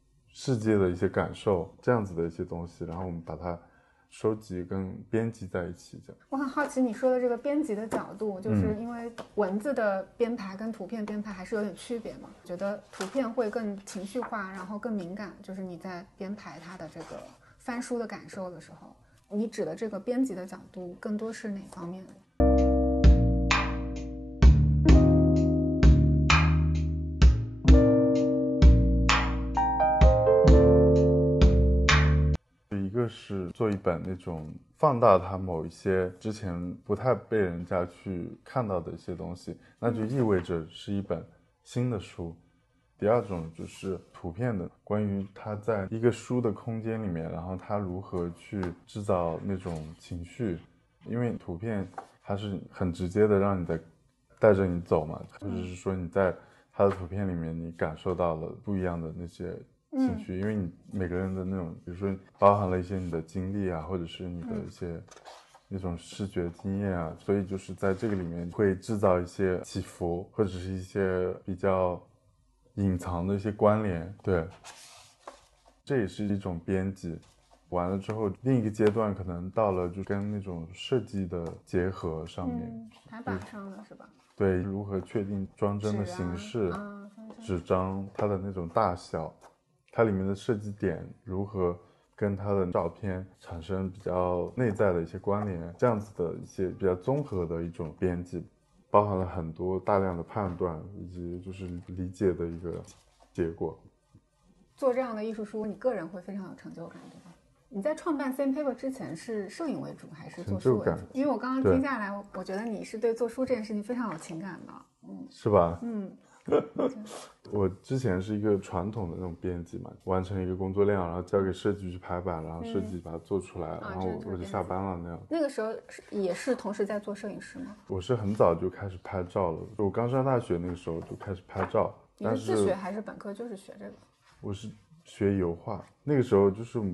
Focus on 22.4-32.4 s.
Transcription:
Already playing: C2 C3 C4 D#4 A#4 D5 F5
22.58 closed hi-hat
23.04 A#1, kick, closed hi-hat
23.50 finger snap, closed hi-hat
23.96 closed hi-hat
24.42 D2, kick, closed hi-hat
24.85 C4 D#4, kick, closed hi-hat
24.90 D#2 F4 G4
24.95 D#5
25.36 closed hi-hat
25.83 D2, kick, closed hi-hat
26.29 D#2, finger snap, closed hi-hat
26.75 closed hi-hat
27.22 A#1, kick, closed hi-hat
27.65 C3 C4, kick, closed hi-hat
27.69 C2 D#4 A#4
27.74 D5
28.15 closed hi-hat
28.62 A#1, kick, closed hi-hat
29.08 finger snap, closed hi-hat
29.54 G5 A#5, closed hi-hat
29.80 D#5 G5
30.01 C2 C5 D#5, kick, closed hi-hat
30.26 A4 C5
30.44 D3 C4, kick, closed hi-hat
30.49 D2 E4 A4
30.53 F4 D5
30.96 closed hi-hat
31.42 C2, kick, closed hi-hat
31.88 D2, finger snap, closed hi-hat

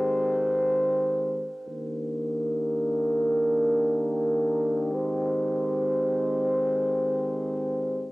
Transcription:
Already playing: D#3 G#3 C4 G4 C5
1.68 D#3 A#3 D4 G4 A#4
4.93 G#3 C4 C5

